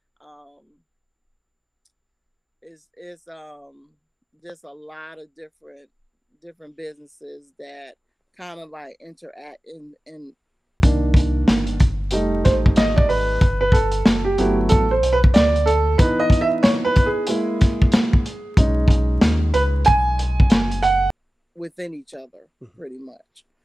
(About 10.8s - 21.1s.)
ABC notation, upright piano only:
X:1
M:4/4
L:1/16
Q:"Swing 16ths" 1/4=93
K:Gmix
V:1 name="Upright piano"
z8 z2 c2 _e d B2- | B B A3 G2 z (3A2 c2 B2 d2 A2 | (3B2 ^d2 e2 (3^c2 B2 ^G2- G8- | ^G z4 z B2 ^g6 ^f2 |]
V:2 name="Upright piano"
[_E,_B,D]6 z2 [G,A,_E]8 | z6 [^F,A,B,E]2 z8 | [E,B,^D]8 [^G,^A,E]6 z2 | [^G,^C^D]16 |]